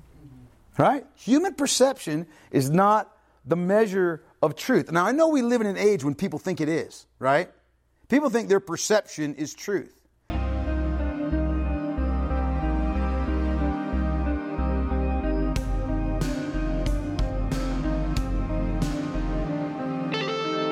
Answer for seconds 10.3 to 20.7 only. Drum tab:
HH |--------|--------|x-x-x-x-|x-x-----|
SD |--------|--------|--o---o-|--o-----|
BD |--------|--------|o---oo--|o-------|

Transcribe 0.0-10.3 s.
Right? Human perception is not the measure of truth. Now, I know we live in an age when people think it is, right? People think their perception is truth.